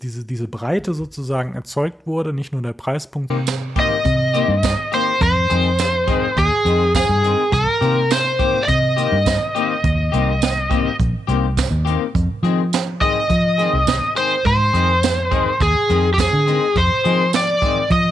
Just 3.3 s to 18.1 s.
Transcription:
Already playing: C3
3.47 snare, closed hi-hat, tambourine
3.76 D#3 A#3 C4 G4 D#5, kick, closed hi-hat
4.05 C3, kick, closed hi-hat
4.34 D#3 A#3 C4 G4, closed hi-hat
4.48 G2
4.63 kick, snare, closed hi-hat, tambourine
4.92 D#3 A#3 C4 G4 C5, closed hi-hat
5.21 F2 C5, kick, closed hi-hat
5.50 F2 D#3 G#3 C4 G#4, closed hi-hat
5.79 snare, closed hi-hat, tambourine
6.07 D#3 G#3 C4 G#4, kick, closed hi-hat
6.37 D#2 G#4, kick, closed hi-hat
6.65 F2 D#3 G#3 C4 G#4, closed hi-hat
6.95 G#4, kick, snare, closed hi-hat, tambourine
7.09 G2
7.22 D#3 G#3 C4 G#4, closed hi-hat
7.52 C2 A#4, kick, closed hi-hat
7.81 C3 D#3 A#3 C4 G4, closed hi-hat
8.11 C5, snare, closed hi-hat, tambourine
8.39 D#3 A#3 C4 G4, kick, closed hi-hat
8.63 D5
8.68 C3 D#5, kick, closed hi-hat
8.96 D#3 A#3 C4 G4, closed hi-hat
9.12 G2
9.26 kick, snare, closed hi-hat, tambourine
9.55 D#3 A#3 C4 G4, closed hi-hat
9.84 D#2, kick, closed hi-hat
10.12 C2 D#3 A#3 C4 G4, closed hi-hat
10.42 snare, closed hi-hat, tambourine
10.69 D#3 A#3 C4 G4, kick, closed hi-hat
11.00 A#1, kick, closed hi-hat
11.27 C2 D#3 A#3 C4 G4, closed hi-hat
11.57 kick, snare, closed hi-hat, tambourine
11.71 D#2
11.85 D#3 A#3 C4 G4, closed hi-hat
12.15 F2, kick, closed hi-hat
12.43 D#3 F3 G#3 C4 G#4, closed hi-hat
12.73 snare, closed hi-hat, tambourine
13.01 D#3 G#3 C4 G#4 D#5, kick, closed hi-hat
13.30 F3, kick, closed hi-hat
13.58 D#3 G#3 C4 G#4, closed hi-hat
13.73 C2
13.87 kick, snare, closed hi-hat, tambourine
14.15 D#3 G#3 C4 G#4 C5, closed hi-hat
14.45 G#2 C5, kick, closed hi-hat
14.73 F2 D#3 G#3 C4 G#4, closed hi-hat
15.03 snare, closed hi-hat, tambourine
15.31 D#3 G#3 C4 G#4, kick, closed hi-hat
15.60 D#2 G#4, kick, closed hi-hat
15.88 F2 D#3 G#3 C4 G#4, closed hi-hat
16.14 G4
16.18 G#4, kick, snare, closed hi-hat, tambourine
16.33 D3
16.46 D#3 G#3 C4 G#4, closed hi-hat
16.76 F2 C5, kick, closed hi-hat
17.04 D#3 F3 G#3 C4 G#4, closed hi-hat
17.33 D5, snare, closed hi-hat, tambourine
17.62 D#3 G#3 C4 G#4, kick, closed hi-hat
17.90 F3 D#5, kick, closed hi-hat

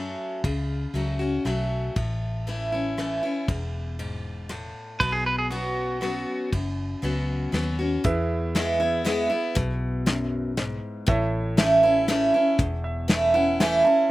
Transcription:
Already playing: F#2 F#3 A3 C#4 F#4
0.44 C#2 C#3, kick, ride
0.94 C#2 F#3 A3 C#4 F#4, ride
1.19 C#4 F#4
1.45 B1 F#3 A3 C#4 F#4, cross-stick, ride
1.96 A1 A2, kick, ride
2.47 E3 A3 C#4 E4, ride
2.72 C#4 E4
2.98 E3 A3 C#4 E4, cross-stick, ride
3.23 C#4 E4
3.48 E1 E2, kick, ride
3.99 G#2, ride
4.49 A2, cross-stick, ride
5.00 B1 B2 B4, kick, ride
5.12 G#4
5.26 B4
5.38 G#4
5.50 F#3 B3 C#4 F#4, ride
6.01 F#3 B3 C#4 F#4, cross-stick, ride
6.52 F#1 F#2, kick, ride
7.02 C#2 F#3 B3 C#4 F#4, ride
7.52 D#2 F#3 B3 C#4 F#4, snare, ride
7.79 C#4 F#4
8.04 E2 E4 G#4 B4 E5, kick, closed hi-hat
8.55 E3 G#3 B3 E4, snare, closed hi-hat
8.80 B3 E4
9.05 E3 G#3 B3 E4, snare, closed hi-hat
9.30 B3 E4
9.55 B1 B2, kick, closed hi-hat
10.06 F#2, snare, closed hi-hat
10.57 G#2, snare, closed hi-hat
11.07 A1 A2 E4 A4 C#5 E5, kick, closed hi-hat
11.57 E3 A3 C#4 E4, snare, closed hi-hat
11.83 C#4 E4
12.08 E3 A3 C#4 E4, snare, closed hi-hat
12.34 C#4 E4
12.58 E1 E2, kick, closed hi-hat
12.84 E5
13.08 E3 A3 C#4 E4, snare, closed hi-hat
13.34 C#4 E4 F#5
13.60 E3 A3 C#4 E4 G#5, snare, closed hi-hat
13.85 C#4 E4 A5

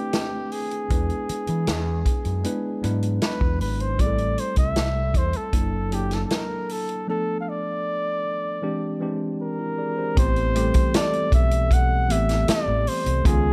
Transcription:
Already playing: A3 C4 D4 E4 G4 B4
0.13 snare, closed hi-hat
0.52 G#4, open hi-hat
0.71 closed hi-hat
0.89 E2 G#3 B3 D4 E4 B4, kick, closed hi-hat
1.09 closed hi-hat
1.29 muted fingered electric bass stroke, closed hi-hat
1.47 E3, closed hi-hat
1.67 E2, snare, closed hi-hat
2.06 kick, closed hi-hat
2.25 F#2, closed hi-hat
2.44 G#3 B3 D4 E4 B4, closed hi-hat
2.83 G#2 F#3 B3 D4 E4 B4, closed hi-hat
2.89 G#3
3.02 closed hi-hat
3.22 B4, snare, closed hi-hat
3.41 E2, kick
3.60 G#1 B4, open hi-hat
3.80 C5, closed hi-hat
3.98 A1 G3 A3 C4 E4 G#4 D5, kick, closed hi-hat
4.06 A4
4.18 closed hi-hat
4.38 C5, closed hi-hat
4.56 C2 E5, kick, closed hi-hat
4.76 C2, snare, closed hi-hat
5.14 E2 C5, kick, closed hi-hat
5.33 A4, closed hi-hat
5.52 F#1 F#3 A#3 D4 E4 A4, kick, closed hi-hat
5.91 F#3 A#3 D4 E4 G4 A5, closed hi-hat
6.11 A4, snare, closed hi-hat
6.25 A4
6.30 A#4, snare, closed hi-hat
6.69 A4, open hi-hat
6.89 closed hi-hat
7.07 F3 A3 B3 D4 A4
7.41 F5
7.49 D5
8.62 E3 G#3 C4 D4 G4
9.00 E3 G#3 C4 D4 G4
9.42 A#4
9.59 E4 A#4
9.78 G#4 D5
9.98 G4 C5
10.16 A1 E3 A3 B3 C4 G4 C5, kick, closed hi-hat
10.36 closed hi-hat
10.54 E3 G3 A3 C4 G4 A4, closed hi-hat
10.74 kick, closed hi-hat
10.94 D5, snare, closed hi-hat
11.13 closed hi-hat
11.32 B1 E5, kick, closed hi-hat
11.51 closed hi-hat
11.71 F#5, kick, closed hi-hat
12.09 A1 E3 A3 B3 C4 G4 E5, closed hi-hat
12.29 snare, closed hi-hat
12.48 D5, muted fingered electric bass stroke, snare, closed hi-hat
12.68 A1
12.87 C5, open hi-hat
13.06 C2, closed hi-hat
13.24 C#2 D#3 G#3 B3 C#4 F4 G#4, kick, closed hi-hat

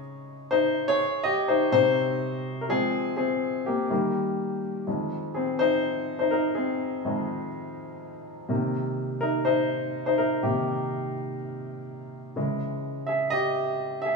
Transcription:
Already playing: C#3 G#3 D#4 G#4 C#5 D#5
0.51 D#4 C5
0.88 G#4 C#5
1.24 G4 D#5
1.48 D#4 C5
1.72 C3 C4 D#4 C5
2.61 A#4
2.69 F3 G#3 C4 G#4
3.17 C4 G#4
3.66 A#3 G4
3.90 D#3 G3 A#3
4.87 F2 D#3 G#3
5.34 C4 G#4
5.59 D#4 C5
6.19 D#4 C5
6.31 D#4 A#4
6.55 C4 G#4
7.05 F2 D#3 G#3
8.49 C3 D#3 A#3
9.21 D#4 A#4
9.45 D#4 C5
10.06 D#4 C5
10.18 D#4 A#4
10.43 C3 D#3 A#3 G4
12.36 C#3 E3 G#3
13.07 G#4 E5
13.30 G4 D#5
14.02 G#4 E5

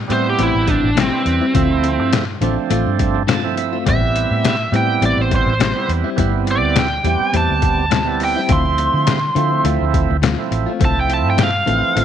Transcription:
0.08 A2 G3 B3 C4 E4, closed hi-hat
0.12 E4 C5
0.26 G4, muted clean electric guitar stroke
0.38 A1 A2 G3 C4 E4, closed hi-hat
0.43 E4
0.55 A1
0.67 D4, muted clean electric guitar stroke, kick, closed hi-hat
0.83 A1, muted clean electric guitar stroke
0.96 A2 G3 C4 E4, snare, closed hi-hat
1.00 C4
1.11 G3 C4 E4 B4, muted clean electric guitar stroke
1.25 E2, muted clean electric guitar stroke, closed hi-hat
1.41 G3 C4 E4
1.53 D2 D3 F3 A3 C4 E4 F4, kick, closed hi-hat
1.70 muted clean electric guitar stroke
1.83 muted clean electric guitar stroke, closed hi-hat
1.99 G2
2.12 muted clean electric guitar stroke, snare, closed hi-hat
2.41 A1 D3 F3 A3 C4 D4 F4, closed hi-hat
2.57 muted fingered electric bass stroke, muted clean electric guitar stroke
2.70 A1 D3 A3 C4 F4, closed hi-hat
2.86 G2
2.99 muted clean electric guitar stroke, kick, closed hi-hat
3.15 muted clean electric guitar stroke
3.27 D3 A3 C4 F4 A5, snare, closed hi-hat
3.43 F3 A3 C4 E4, muted clean electric guitar stroke
3.57 E5, muted clean electric guitar stroke, closed hi-hat
3.73 A3 C4 F4
3.85 A1 A2 G3 B3 C4 E4, kick, closed hi-hat
3.89 E5
4.14 muted clean electric guitar stroke, closed hi-hat
4.31 A2
4.44 muted clean electric guitar stroke, snare, closed hi-hat
4.72 A2 G3 B3 C4 E4, closed hi-hat
4.76 G5
4.89 muted clean electric guitar stroke
5.01 A1 A2 G3 C4 E4, closed hi-hat
5.05 D5
5.17 A1
5.21 C5
5.31 muted clean electric guitar stroke, kick, closed hi-hat
5.36 C5
5.46 A1, muted clean electric guitar stroke
5.59 A2 G3 C4 E4, snare, closed hi-hat
5.74 G3 B3 C4 E4, muted clean electric guitar stroke
5.89 E2, muted clean electric guitar stroke, closed hi-hat
6.04 G3 C4 E4
6.16 G1 A2 G3 B3 C4 E4, kick, closed hi-hat
6.33 muted clean electric guitar stroke
6.47 muted clean electric guitar stroke, closed hi-hat
6.51 D5
6.62 D2
6.76 G5, muted clean electric guitar stroke, snare, closed hi-hat
7.03 E2 A2 G3 B3 C4 E4 G4, closed hi-hat
7.20 muted fingered electric bass stroke, muted clean electric guitar stroke
7.33 E2 A2 G3 C4 E4, closed hi-hat
7.37 A5
7.50 D2
7.62 muted clean electric guitar stroke, kick, closed hi-hat
7.78 muted clean electric guitar stroke
7.90 A2 G3 C4 E4, snare, closed hi-hat
8.06 G3 B3 C4 E4, muted clean electric guitar stroke
8.20 muted clean electric guitar stroke, open hi-hat
8.25 G5
8.36 G3 C4 E4
8.48 D2 D3 F3 A3 C4 E4 F4, kick, closed hi-hat
8.52 C6
8.65 muted clean electric guitar stroke
8.78 muted clean electric guitar stroke, closed hi-hat
8.94 D3
9.07 muted clean electric guitar stroke, snare, closed hi-hat
9.35 D3 F3 A3 C4 E4 F4, closed hi-hat
9.53 muted clean electric guitar stroke
9.64 D2 D3 A3 C4 F4, closed hi-hat
9.81 D2
9.94 muted clean electric guitar stroke, kick, closed hi-hat
10.10 D2, muted clean electric guitar stroke
10.22 D3 A3 C4 F4, snare, closed hi-hat
10.38 F3 A3 C4 E4, muted clean electric guitar stroke
10.51 A1, muted clean electric guitar stroke, closed hi-hat
10.66 A3 C4 F4
10.79 C2 D3 F3 A3 C4 E4 F4, kick, closed hi-hat
10.85 A5
10.96 muted clean electric guitar stroke
11.01 G5
11.09 muted clean electric guitar stroke, closed hi-hat
11.13 A5
11.25 G2
11.30 G5
11.37 muted clean electric guitar stroke, snare, closed hi-hat
11.43 F5
11.66 A1 D3 E3 F3 A3 C4 F4, closed hi-hat
11.83 muted clean electric guitar stroke, muted fingered electric bass stroke
11.96 A1 D3 A3 C4 F4, closed hi-hat

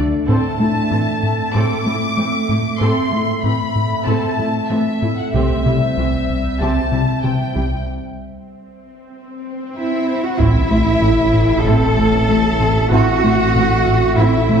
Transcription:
Already playing: D2 A3 D4 A4 D5
0.28 A2 A3 C4 A4 E5 A5
0.60 A2 A3 E4
0.91 A2 E3 C4
1.23 A2
1.54 A2 C4 A4 D6
1.86 A2 A3 E4
2.17 A2 E3 A3 C4
2.49 A2 A3 E4
2.81 A2 C4 A4 C6
3.12 A2 A3 E4
3.43 A2 E3 C4 B5
3.76 A2
4.07 A2 C4 A4 A5
4.38 A2 A3 E4
4.69 A2 E3 A3 C4 E5
5.02 A2 A3 E4
5.17 F#5
5.33 C2 C3 G3 C4 G4 C5 E5
5.65 C3 G3 E4
5.97 C2 C3 E3 C4
6.29 C2
6.60 C2 C3 C4 G4 A5
6.92 C3 G3 E4
7.22 C3 E3 C4 G5
7.55 C2 C3 G3 E4
7.87 swell
9.77 E4 E5
10.24 F#4 F#5
10.39 A1 A2 A3 C4 E4 A4 E5, sub drop
10.71 A1 A3 C4
11.02 A1 A2 E3 A3
11.34 A2
11.65 A1 A2 C4 E4 A4 A5
11.97 A1 A3 C4
12.29 A1 E3 A3
12.60 A1 A2 A3 C4
12.91 A1 A2 C4 E4 F#4 F#5
13.23 A1 A3 C4
13.55 A1 A2 E3 A3
13.86 A2
14.17 A1 A2 C4 E4 E5
14.49 A1 A3 C4

